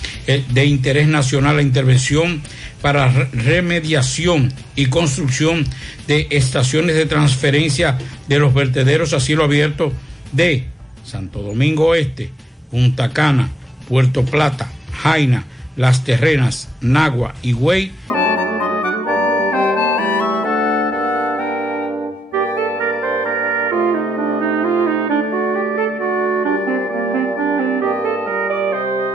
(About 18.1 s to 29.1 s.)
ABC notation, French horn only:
X:1
M:3/4
L:1/16
Q:1/4=131
K:Gm
V:1 name="French horn"
^F, A, F, A, F, A, F, A, B, G, B, G, | G,4 G,4 A,4 | B,4 B,6 z2 | B,4 B,4 B,4 |
A,12 | A,8 A,4 | G,4 G,4 G,4 | B,4 G,8 |]